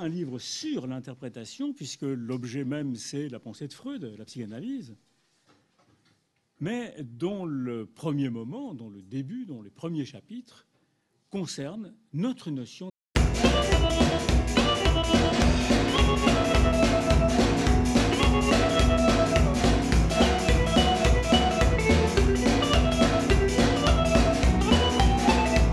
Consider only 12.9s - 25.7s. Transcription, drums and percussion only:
13.16 kick, closed hi-hat
13.34 snare, closed hi-hat
13.44 snare, closed hi-hat
13.62 closed hi-hat
13.72 kick, closed hi-hat
13.90 closed hi-hat
14.00 snare, closed hi-hat
14.19 closed hi-hat
14.29 kick, closed hi-hat
14.47 closed hi-hat
14.57 snare, closed hi-hat
14.75 closed hi-hat
14.85 kick, closed hi-hat
15.04 closed hi-hat
15.13 snare, closed hi-hat
15.32 snare
15.39 kick, snare, crash
15.60 closed hi-hat
15.70 snare, closed hi-hat
15.88 closed hi-hat
15.98 kick, closed hi-hat
16.16 closed hi-hat
16.26 snare, closed hi-hat
16.44 closed hi-hat
16.55 kick, closed hi-hat
16.73 closed hi-hat
16.83 snare, closed hi-hat
17.01 closed hi-hat
17.10 kick, closed hi-hat
17.28 snare, closed hi-hat
17.39 snare, closed hi-hat
17.57 snare, closed hi-hat
17.67 kick, closed hi-hat
17.85 closed hi-hat
17.95 snare, closed hi-hat
18.13 closed hi-hat
18.23 kick, closed hi-hat
18.41 closed hi-hat
18.51 snare, closed hi-hat
18.69 closed hi-hat
18.79 kick, closed hi-hat
18.97 closed hi-hat
19.08 snare, closed hi-hat
19.26 closed hi-hat
19.36 kick, closed hi-hat
19.54 snare, closed hi-hat
19.64 kick, snare, closed hi-hat
19.82 closed hi-hat
19.92 kick, closed hi-hat
20.10 snare, closed hi-hat
20.20 snare, closed hi-hat
20.38 closed hi-hat
20.48 kick, closed hi-hat
20.66 closed hi-hat
20.76 snare, closed hi-hat
20.95 snare, closed hi-hat
21.04 kick, closed hi-hat
21.23 closed hi-hat
21.32 snare, closed hi-hat
21.51 closed hi-hat
21.61 kick, closed hi-hat
21.79 closed hi-hat
21.89 snare, closed hi-hat
22.07 closed hi-hat
22.17 kick, closed hi-hat
22.35 closed hi-hat
22.46 snare, closed hi-hat
22.63 closed hi-hat
22.73 kick, snare, closed hi-hat
22.91 closed hi-hat
23.01 snare, closed hi-hat
23.19 closed hi-hat
23.30 kick, closed hi-hat
23.48 closed hi-hat
23.58 snare, closed hi-hat
23.76 closed hi-hat
23.87 kick, closed hi-hat
24.05 closed hi-hat
24.15 kick, snare, closed hi-hat
24.33 snare, closed hi-hat
24.43 kick, closed hi-hat
24.61 closed hi-hat
24.71 snare, closed hi-hat
24.89 closed hi-hat
25.00 kick, snare, closed hi-hat
25.17 snare, closed hi-hat
25.28 snare, closed hi-hat
25.46 closed hi-hat
25.56 kick, closed hi-hat

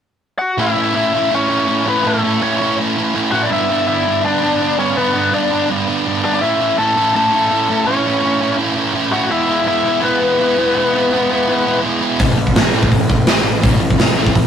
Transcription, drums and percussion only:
12.19 kick, open hi-hat
12.47 kick
12.56 snare, open hi-hat
12.83 kick
12.92 kick, open hi-hat
13.10 kick
13.27 snare, open hi-hat
13.63 kick, open hi-hat
13.90 kick
13.99 snare, open hi-hat
14.26 kick
14.35 kick, open hi-hat

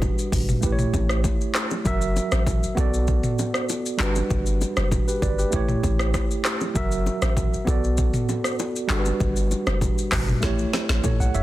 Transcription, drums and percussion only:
0.02 kick, high bongo, low conga, shaker
0.19 shaker
0.32 kick, mid tom, open hi-hat, high bongo, shaker
0.49 mid tom, shaker
0.63 kick, low conga, shaker
0.79 mid tom, shaker
0.94 kick, low bongo, shaker
1.09 cross-stick, shaker
1.24 kick, high bongo, shaker
1.41 shaker
1.55 cross-stick, clap, shaker
1.71 low bongo, shaker
1.86 kick, low conga, shaker
2.01 shaker
2.16 high bongo, low bongo, shaker
2.32 cross-stick, low bongo, shaker
2.47 kick, high bongo, low conga, shaker
2.63 shaker
2.77 kick, high bongo, shaker
2.94 shaker
3.07 kick, low conga, shaker
3.23 mid tom, shaker
3.39 low bongo, shaker
3.54 cross-stick, shaker
3.69 high bongo, shaker
3.86 shaker
4.00 clap, shaker
4.16 low bongo, shaker
4.30 kick, low conga, shaker
4.46 shaker
4.61 high bongo, low bongo, shaker
4.77 cross-stick, low bongo, shaker
4.92 kick, high bongo, low conga, shaker
5.08 shaker
5.22 kick, high bongo, shaker
5.39 shaker
5.52 kick, low conga, shaker
5.68 mid tom, shaker
5.83 kick, low bongo, shaker
5.99 cross-stick, shaker
6.14 kick, cross-stick, high bongo, shaker
6.31 shaker
6.45 cross-stick, clap, shaker
6.61 low bongo, shaker
6.76 kick, low conga, shaker
6.92 shaker
7.06 high bongo, low bongo, shaker
7.22 cross-stick, low bongo, shaker
7.37 kick, high bongo, low conga, shaker
7.54 shaker
7.67 kick, high bongo, shaker
7.84 shaker
7.98 kick, low conga, shaker
8.14 mid tom, shaker
8.29 low bongo, shaker
8.44 cross-stick, shaker
8.59 high bongo, shaker
8.76 shaker
8.90 clap, shaker
9.05 low bongo, shaker
9.20 kick, low conga, shaker
9.36 shaker
9.51 high bongo, low bongo, shaker
9.67 cross-stick, low bongo, shaker
9.81 kick, high bongo, low conga, shaker
9.98 shaker
10.12 kick, cross-stick, clap, mid tom, open hi-hat, high bongo, shaker
10.28 mid tom, shaker
10.42 kick, snare, low conga, shaker
10.59 shaker
10.73 snare, low bongo, shaker
10.89 snare, shaker
11.04 kick, mid tom, high bongo, shaker
11.21 shaker
11.35 floor tom, shaker

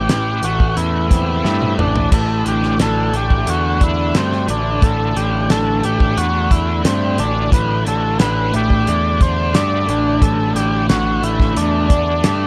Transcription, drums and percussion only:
0.09 snare, closed hi-hat
0.43 closed hi-hat
0.60 kick
0.77 closed hi-hat
1.11 kick, closed hi-hat
1.45 snare
1.62 high tom
1.79 mid tom
1.96 floor tom
2.12 kick, closed hi-hat, crash
2.46 closed hi-hat
2.63 snare
2.79 snare, closed hi-hat
3.14 closed hi-hat
3.30 kick
3.47 closed hi-hat
3.81 kick, closed hi-hat
4.15 snare, closed hi-hat
4.32 snare
4.48 closed hi-hat
4.82 kick, closed hi-hat
5.17 closed hi-hat
5.50 snare, closed hi-hat
5.83 closed hi-hat
6.00 kick
6.17 closed hi-hat
6.51 kick, closed hi-hat
6.85 snare, closed hi-hat
7.18 closed hi-hat
7.52 kick, closed hi-hat
7.87 closed hi-hat
8.19 snare, closed hi-hat
8.54 closed hi-hat
8.70 kick
8.87 closed hi-hat
9.21 kick, closed hi-hat
9.54 snare, closed hi-hat
9.89 closed hi-hat
10.22 kick, closed hi-hat
10.56 snare, closed hi-hat
10.89 snare, closed hi-hat
11.23 closed hi-hat
11.40 kick, snare
11.57 closed hi-hat
11.90 kick, closed hi-hat
12.24 snare, closed hi-hat

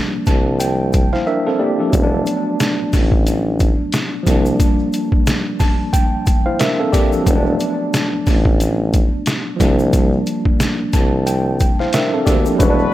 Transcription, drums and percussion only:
0.26 kick, closed hi-hat, shaker
0.60 closed hi-hat, shaker
0.93 kick, closed hi-hat, shaker
1.13 snare
1.93 kick, closed hi-hat, shaker
2.26 closed hi-hat, shaker
2.60 snare, closed hi-hat, shaker
2.93 kick, open hi-hat, shaker
3.12 kick
3.27 closed hi-hat, shaker
3.60 kick, closed hi-hat, shaker
3.92 snare, closed hi-hat, shaker
4.27 kick, closed hi-hat, shaker
4.46 shaker
4.60 kick, closed hi-hat, shaker
4.93 closed hi-hat, shaker
5.12 kick
5.27 snare, closed hi-hat, shaker
5.60 kick, open hi-hat, shaker
5.93 kick, closed hi-hat, shaker
6.26 kick, closed hi-hat, shaker
6.59 snare, closed hi-hat, shaker
6.93 kick, closed hi-hat, shaker
7.12 shaker
7.27 kick, closed hi-hat, shaker
7.60 closed hi-hat, shaker
7.94 snare, closed hi-hat, shaker
8.26 kick, open hi-hat, shaker
8.45 kick
8.60 closed hi-hat, shaker
8.93 kick, closed hi-hat, shaker
9.26 snare, closed hi-hat, shaker
9.60 kick, closed hi-hat, shaker
9.79 shaker
9.93 kick, closed hi-hat, shaker
10.26 closed hi-hat, shaker
10.45 kick
10.60 snare, closed hi-hat, shaker
10.93 kick, closed hi-hat, shaker
11.27 closed hi-hat, shaker
11.60 kick, closed hi-hat, shaker
11.79 snare
11.93 snare, closed hi-hat, shaker
12.27 kick, closed hi-hat, shaker
12.46 shaker
12.60 kick, closed hi-hat, shaker

